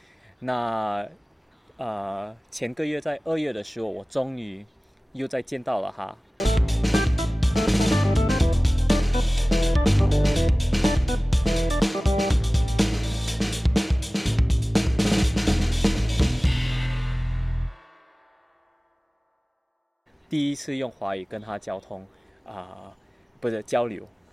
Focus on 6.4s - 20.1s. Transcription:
<<
  \new Staff \with { instrumentName = "Tonewheel organ" } { \time 4/4 \key a \dorian \tempo 4 = 123 a16 r8. g'16 r16 e'16 r8 a16 r16 a16 d'16 g16 a16 c'16 | e16 r8. d'16 r16 b16 r8 e8 d'16 r16 g16 d8 | e16 r8. d'16 r16 b16 r8 e8 d'16 r16 g16 g8 | r1 |
r1 | r1 | r1 | }
  \new Staff \with { instrumentName = "Upright bass" } { \clef bass \time 4/4 \key a \dorian a,,2~ a,,8 a,,8 g,,4 | e,,2. g,,4 | e,,2. r4 | a,,2. r4 |
a,,2~ a,,8 e,,4 a,,8 | e,,8 e,,2~ e,,8 r4 | r1 | }
  \new DrumStaff \with { instrumentName = "Drums" } \drummode { \time 4/4 hh16 bd16 hh16 sn16 <hh sn>16 bd16 hh8 <hh bd>16 sn16 <hh sn>32 <hh sn>32 <hh sn>32 <hh sn>32 <hh sn>8 <hh bd>16 sn16 | <hh bd>16 hh16 <hh bd>16 hh16 <hh sn>16 sn16 hho8 hh16 sn16 hh16 bd16 <hh sn>16 bd16 hh16 sn16 | hh16 bd16 hh16 sn16 <hh sn>16 bd16 hh8 <hh bd>16 sn16 hh16 hh16 <hh sn>8 <hh bd>16 sn16 | <hh bd>16 hh16 <hh bd>16 hh16 <hh sn>16 sn16 hho8 hh16 sn16 hh16 bd16 <hh sn>16 bd16 hh16 sn16 |
hh16 bd16 <hh bd>16 hh16 <hh sn>16 bd16 <hh sn>32 <hh sn>32 <hh sn>32 <hh sn>32 <hh bd>16 sn16 <hh sn>16 sn16 hho16 <hh sn>16 sn16 hho16 | <bd sn>8 <cymc bd>8 r4 r4 r4 | r4 r4 r4 r4 | }
>>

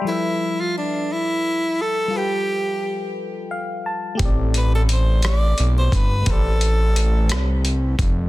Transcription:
<<
  \new Staff \with { instrumentName = "FM electric piano" } { \time 6/8 \key a \minor \tempo 4. = 58 << { <d'' g''>16 r2 r8. | r2 f''8 a''8 | r2. | r2. | } \\ { <f g a' b' e''>2. | <g f' a' b' g''>2. | <a c' g' a' d''>2. | <a g' b' c'' d''>2. | } >> }
  \new Staff \with { instrumentName = "Tenor saxophone" } { \time 6/8 \key a \minor e'8. f'16 d'8 e'4 a'8 | g'4. r4. | r8 b'16 a'16 c''8 d''8. c''16 b'8 | a'2 r4 | }
  \new Staff \with { instrumentName = "Analog synth bass" } { \clef bass \time 6/8 \key a \minor r2. | r2. | a,,2 b,,8 g,,8 | a,,4. c,4 f,,8 | }
  \new DrumStaff \with { instrumentName = "Drums" } \drummode { \time 6/8 r4. r4. | r4. r4. | <hh bd>8 hh8 hh8 <hh ss>8 hh8 <hh bd>8 | <hh bd>8 hh8 hh8 <hh ss>8 hh8 <hh bd>8 | }
>>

